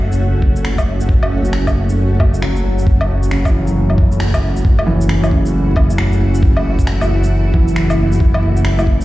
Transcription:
Already playing: F#1 A3 C#4 F#4
0.12 shaker
0.42 kick
0.56 shaker
0.65 finger snap
0.78 kick, low woodblock, shaker
1.01 shaker
1.09 kick
1.23 low woodblock
1.45 shaker
1.53 finger snap
1.67 kick, low woodblock, shaker
1.89 shaker
2.20 kick, low woodblock
2.34 shaker
2.42 F#3, finger snap
2.56 shaker
2.79 shaker
2.87 kick
3.01 low woodblock
3.23 shaker
3.31 C#3, finger snap
3.45 kick, low woodblock, shaker
3.50 E3
3.63 F#3
3.67 shaker
3.90 low woodblock
3.98 kick
4.12 shaker
4.20 finger snap
4.34 kick, low woodblock, shaker
4.57 shaker
4.65 F#1 A3 E4 F#4, kick
4.79 low woodblock
4.87 E3
5.01 shaker
5.09 finger snap
5.24 low woodblock, shaker
5.31 C#3, kick
5.46 shaker
5.76 kick, low woodblock
5.90 shaker
5.98 finger snap
6.13 shaker
6.35 shaker
6.43 kick
6.57 low woodblock
6.79 kick, shaker
6.87 finger snap
7.01 low woodblock, shaker
7.24 shaker
7.54 E3, kick
7.68 shaker
7.76 finger snap
7.90 low woodblock, shaker
8.12 shaker
8.20 G#4, kick
8.34 low woodblock
8.57 shaker
8.65 finger snap
8.79 low woodblock, shaker
8.87 kick
9.01 shaker

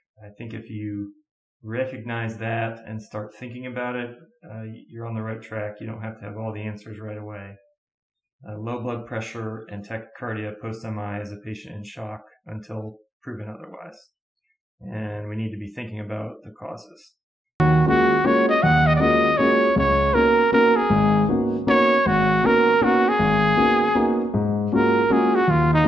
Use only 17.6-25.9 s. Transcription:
Already playing: D#2 D#3 F#4
17.86 G#3 A#3 C#4 F4 F#4
18.24 G#3 A#3 C#4 F4 F#4 C#5
18.49 D#5
18.63 D#2 F#5
18.87 D#5
18.96 D5
19.00 G#3 A#3 C#4 F4 F#4 D#5
19.38 G#3 A#3 C#4 F4 F#4 C#5
19.76 C#2 C#5
20.14 A#3 B3 C#4 D#4 F#4 A#4
20.52 A#3 B3 C#4 D#4 F#4 A#4
20.76 G#4
20.90 G#1 G#2
21.29 A#3 B3 C#4 D#4 F#4
21.67 A#3 B3 C#4 D#4 F#4 C#5
22.06 G#1 F#4
22.43 A#3 B3 C#4 D#4 F#4 A#4
22.81 A#3 B3 C#4 D#4 F#4
23.09 G#4
23.19 G#1
23.57 A#3 B3 C#4 D#4 F#4
23.95 A#3 B3 C#4 D#4 F#4
24.34 G#2
24.72 G#3 A#3 C#4 F4 F#4 A#4
25.10 G#3 A#3 C#4 F4 F#4 G#4
25.35 F#4
25.48 D#2 F4
25.74 D#4
25.84 G#3

